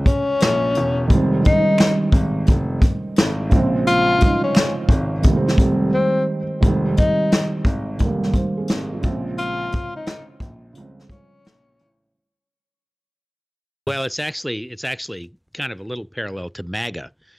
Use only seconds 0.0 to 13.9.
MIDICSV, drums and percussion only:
0, 0, Header, 1, 2, 480
1, 0, Start_track
1, 0, Key_signature, -4, "minor"
1, 0, Tempo, 689655
1, 770, Time_signature, 4, 2, 24, 8
1, 9652, End_track
2, 0, Start_track
2, 0, Title_t, "Drums"
2, 41, Note_on_c, 9, 36, 90
2, 45, Note_on_c, 9, 42, 68
2, 111, Note_off_c, 9, 36, 0
2, 114, Note_off_c, 9, 42, 0
2, 279, Note_on_c, 9, 42, 80
2, 294, Note_on_c, 9, 38, 120
2, 301, Note_on_c, 9, 26, 58
2, 348, Note_off_c, 9, 42, 0
2, 363, Note_off_c, 9, 38, 0
2, 370, Note_off_c, 9, 26, 0
2, 520, Note_on_c, 9, 42, 64
2, 590, Note_off_c, 9, 42, 0
2, 766, Note_on_c, 9, 42, 79
2, 767, Note_on_c, 9, 36, 101
2, 835, Note_off_c, 9, 42, 0
2, 836, Note_off_c, 9, 36, 0
2, 1007, Note_on_c, 9, 42, 68
2, 1017, Note_on_c, 9, 36, 101
2, 1076, Note_off_c, 9, 42, 0
2, 1087, Note_off_c, 9, 36, 0
2, 1240, Note_on_c, 9, 26, 69
2, 1248, Note_on_c, 9, 42, 76
2, 1254, Note_on_c, 9, 38, 112
2, 1310, Note_off_c, 9, 26, 0
2, 1317, Note_off_c, 9, 42, 0
2, 1324, Note_off_c, 9, 38, 0
2, 1479, Note_on_c, 9, 36, 99
2, 1490, Note_on_c, 9, 42, 67
2, 1548, Note_off_c, 9, 36, 0
2, 1559, Note_off_c, 9, 42, 0
2, 1715, Note_on_c, 9, 42, 68
2, 1728, Note_on_c, 9, 36, 90
2, 1785, Note_off_c, 9, 42, 0
2, 1798, Note_off_c, 9, 36, 0
2, 1961, Note_on_c, 9, 36, 80
2, 1964, Note_on_c, 9, 42, 67
2, 2030, Note_off_c, 9, 36, 0
2, 2034, Note_off_c, 9, 42, 0
2, 2199, Note_on_c, 9, 42, 72
2, 2214, Note_on_c, 9, 38, 107
2, 2218, Note_on_c, 9, 26, 59
2, 2269, Note_off_c, 9, 42, 0
2, 2284, Note_off_c, 9, 38, 0
2, 2287, Note_off_c, 9, 26, 0
2, 2441, Note_on_c, 9, 42, 61
2, 2450, Note_on_c, 9, 36, 102
2, 2511, Note_off_c, 9, 42, 0
2, 2520, Note_off_c, 9, 36, 0
2, 2690, Note_on_c, 9, 42, 79
2, 2760, Note_off_c, 9, 42, 0
2, 2927, Note_on_c, 9, 42, 76
2, 2939, Note_on_c, 9, 36, 92
2, 2996, Note_off_c, 9, 42, 0
2, 3009, Note_off_c, 9, 36, 0
2, 3165, Note_on_c, 9, 26, 65
2, 3170, Note_on_c, 9, 42, 71
2, 3176, Note_on_c, 9, 38, 108
2, 3235, Note_off_c, 9, 26, 0
2, 3239, Note_off_c, 9, 42, 0
2, 3246, Note_off_c, 9, 38, 0
2, 3401, Note_on_c, 9, 36, 92
2, 3414, Note_on_c, 9, 42, 66
2, 3471, Note_off_c, 9, 36, 0
2, 3484, Note_off_c, 9, 42, 0
2, 3639, Note_on_c, 9, 42, 78
2, 3651, Note_on_c, 9, 36, 92
2, 3709, Note_off_c, 9, 42, 0
2, 3720, Note_off_c, 9, 36, 0
2, 3815, Note_on_c, 9, 38, 34
2, 3883, Note_on_c, 9, 36, 90
2, 3884, Note_off_c, 9, 38, 0
2, 3889, Note_on_c, 9, 42, 70
2, 3953, Note_off_c, 9, 36, 0
2, 3959, Note_off_c, 9, 42, 0
2, 4612, Note_on_c, 9, 36, 97
2, 4614, Note_on_c, 9, 42, 78
2, 4682, Note_off_c, 9, 36, 0
2, 4683, Note_off_c, 9, 42, 0
2, 4851, Note_on_c, 9, 42, 74
2, 4861, Note_on_c, 9, 36, 99
2, 4921, Note_off_c, 9, 42, 0
2, 4931, Note_off_c, 9, 36, 0
2, 5091, Note_on_c, 9, 42, 70
2, 5098, Note_on_c, 9, 38, 112
2, 5161, Note_off_c, 9, 42, 0
2, 5168, Note_off_c, 9, 38, 0
2, 5323, Note_on_c, 9, 36, 81
2, 5333, Note_on_c, 9, 42, 59
2, 5392, Note_off_c, 9, 36, 0
2, 5402, Note_off_c, 9, 42, 0
2, 5560, Note_on_c, 9, 42, 70
2, 5571, Note_on_c, 9, 36, 81
2, 5629, Note_off_c, 9, 42, 0
2, 5641, Note_off_c, 9, 36, 0
2, 5730, Note_on_c, 9, 38, 35
2, 5800, Note_off_c, 9, 38, 0
2, 5802, Note_on_c, 9, 36, 80
2, 5804, Note_on_c, 9, 42, 65
2, 5871, Note_off_c, 9, 36, 0
2, 5873, Note_off_c, 9, 42, 0
2, 6039, Note_on_c, 9, 42, 75
2, 6054, Note_on_c, 9, 38, 116
2, 6109, Note_off_c, 9, 42, 0
2, 6123, Note_off_c, 9, 38, 0
2, 6282, Note_on_c, 9, 42, 64
2, 6291, Note_on_c, 9, 36, 91
2, 6351, Note_off_c, 9, 42, 0
2, 6360, Note_off_c, 9, 36, 0
2, 6527, Note_on_c, 9, 42, 74
2, 6597, Note_off_c, 9, 42, 0
2, 6766, Note_on_c, 9, 42, 70
2, 6779, Note_on_c, 9, 36, 93
2, 6836, Note_off_c, 9, 42, 0
2, 6848, Note_off_c, 9, 36, 0
2, 7003, Note_on_c, 9, 42, 66
2, 7010, Note_on_c, 9, 38, 102
2, 7073, Note_off_c, 9, 42, 0
2, 7080, Note_off_c, 9, 38, 0
2, 7240, Note_on_c, 9, 36, 85
2, 7250, Note_on_c, 9, 42, 56
2, 7310, Note_off_c, 9, 36, 0
2, 7319, Note_off_c, 9, 42, 0
2, 7480, Note_on_c, 9, 42, 69
2, 7550, Note_off_c, 9, 42, 0
2, 7652, Note_on_c, 9, 38, 31
2, 7722, Note_off_c, 9, 38, 0
2, 7722, Note_on_c, 9, 36, 79
2, 7728, Note_on_c, 9, 42, 60
2, 7792, Note_off_c, 9, 36, 0
2, 7797, Note_off_c, 9, 42, 0
2, 7966, Note_on_c, 9, 42, 67
2, 7981, Note_on_c, 9, 38, 109
2, 8036, Note_off_c, 9, 42, 0
2, 8050, Note_off_c, 9, 38, 0
2, 8206, Note_on_c, 9, 42, 62
2, 8276, Note_off_c, 9, 42, 0
2, 9652, End_track
0, 0, End_of_file